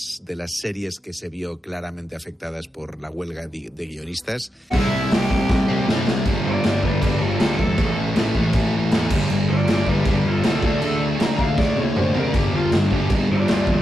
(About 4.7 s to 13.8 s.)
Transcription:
<<
  \new Staff \with { instrumentName = "Overdriven electric guitar" } { \time 4/4 \key d \mixolydian \tempo 4 = 158 <e' e''>4 <g' g''>2 r4 | r8 <f' d''>8 <f' d''>8 <d' b'>8 <d' b'>8 <f' a'>8 <f' a'>8 a'8~ | a'8 r2. r8 | r8 <f' d''>8 <f' d''>8 <d' b'>8 <d' b'>8 <f' a'>8 <f' a'>8 a'8~ |
a'8 r8 bes''8 f''8 d''8 cis''8 c''8 bes'8 | g'8 f'8 d'8 g'8 r8 <f' d''>8 <f' d''>8 <f' d''>8 | }
  \new Staff \with { instrumentName = "Distorted electric guitar" } { \clef bass \time 4/4 \key d \mixolydian <c g c'>2~ <c g c'>8 <c g c'>8 <c g c'>4 | <g, d g>4 <g, d g>8 <g, d g>8 <g, d g>4 <g, d g>8 <g, d g>8 | <a, e a>4 <a, e a>8 <a, e a>8 <a, e a>4 <a, e a>8 <g, d g>8 | <g, d g>4 <g, d g>8 <g, d g>8 <g, d g>4 <g, d g>8 <d a d'>8 |
<d a d'>4 <d a d'>8 <d a d'>8 <d a d'>4 <d a d'>8 <d a d'>8 | <g, d g>4 <g, d g>8 <g, d g>8 <g, d g>4 <g, d g>8 <g, d g>8 | }
  \new Staff \with { instrumentName = "Picked electric bass" } { \clef bass \time 4/4 \key d \mixolydian c,8 c,8 c,8 c,8 c,8 c,8 g,8 c,8 | g,,8 g,,8 g,,8 g,,8 g,,8 g,,8 d,8 e,8 | a,,8 a,,8 a,,8 a,,8 a,,8 a,,8 e,8 g,,8 | g,,8 g,,8 g,,8 g,,8 g,,8 g,,8 c,8 d,8 |
d,8 d,8 d,8 d,8 d,8 d,8 a,8 c8 | g,,8 g,,8 g,,8 g,,8 g,,8 g,,8 d,8 e,8 | }
  \new DrumStaff \with { instrumentName = "Drums" } \drummode { \time 4/4 <hho bd>4 <hho sn>8 bd8 <bd sn>4 sn8 sn8 | <cymc bd>4 <cymc sn>8 bd8 <cymc bd>4 <cymc sn>8 bd8 | <cymc bd>4 <cymc sn>8 bd8 <cymc bd>4 <cymc sn>8 <cymc bd>8 | cymc4 <cymc sn>8 bd8 <cymc bd>4 <cymc sn>8 bd8 |
cymc4 <cymc sn>8 bd8 <bd sn>8 tommh8 toml8 tomfh8 | <cymc bd>4 <cymc sn>8 bd8 <cymc bd>4 <cymc sn>8 bd8 | }
>>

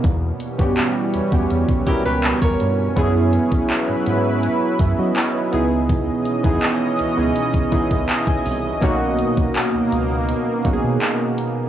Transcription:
<<
  \new Staff \with { instrumentName = "Nylon-string guitar" } { \time 4/4 \key b \major \tempo 4 = 82 r2 r8 <e' g'>16 <g' b'>8 <ais' cis''>8. | r1 | r1 | r1 | }
  \new Staff \with { instrumentName = "Synth keys" } { \time 4/4 \key b \major << { r1 | r2 r8 <gis' e''>16 <fis' dis''>16 <e' cis''>16 <dis' b'>8 r16 | r2. e''16 gis''8. | r1 | } \\ { r8. <b cis' fis' g'>8. r16 <b cis' fis' g'>8 r16 <b cis' fis' ais'>4 r8 | <b cis' e' gis'>4. r2 <b dis' e' gis'>8~ | <b dis' e' gis'>8 r16 <b dis' e' gis'>8. r16 <b dis' e' gis'>8 r16 <b dis' e' gis'>4 r8 | <ais cis' dis' fis'>4. r4 <ais cis' dis' fis' gis'>4. | } >> }
  \new Staff \with { instrumentName = "Analog synth pad" } { \clef bass \time 4/4 \key b \major << { cis'1 | e'2.~ e'8 dis''8~ | dis''1~ | dis''1 | } \\ { <b, e g>1 | <fis b'>2.~ <fis b'>8 <b, e cis'>8~ | <b, e cis'>1 | ais1 | } >> }
  \new Staff \with { instrumentName = "Analog synth bass" } { \clef bass \time 4/4 \key b \major e,8 r16 g,16 r8 e,16 e,16 e,16 b,,16 r16 cis,8 e,16 g,8 | fis,8. r8 gis,16 gis,8. r16 fis,16 fis16 r8 cis,8~ | cis,8 r16 e,16 r8 cis,16 cis,16 r8 cis,16 cis,16 r8 c,8 | b,,8. r8 cis,16 cis,8. r16 b,,16 b,16 r4 | }
  \new DrumStaff \with { instrumentName = "Drums" } \drummode { \time 4/4 <hh bd>8 hh16 bd16 <hc hh>8 hh16 bd16 hh16 bd16 <hh bd>8 <hc hh>16 bd16 hh8 | <hh bd>8 hh16 bd16 <hc hh>8 hh8 hh8 <hh bd>8 <hc hh>8 hh8 | <hh bd>8 hh16 bd16 <hc hh>8 hh8 hh16 bd16 <hh bd>16 bd16 <hc hh>16 bd16 hho8 | <hh bd>8 hh16 bd16 <hc hh>8 hh8 hh8 <hh bd>8 <hc hh>8 hh8 | }
>>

